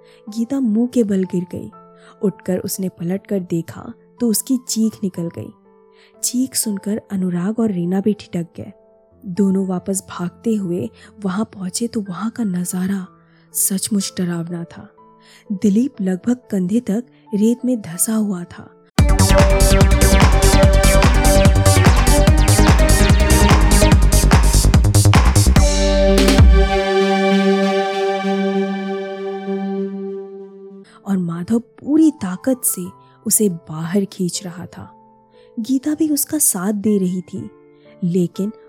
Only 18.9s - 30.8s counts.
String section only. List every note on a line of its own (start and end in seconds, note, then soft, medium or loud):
18.99 22.27 G4 medium
19.11 22.27 D5 medium
19.42 22.93 G5 medium
22.60 23.92 D#5 medium
23.01 23.92 A#5 loud
25.56 29.61 G4 medium
25.62 29.61 D5 medium
25.68 29.61 G5 medium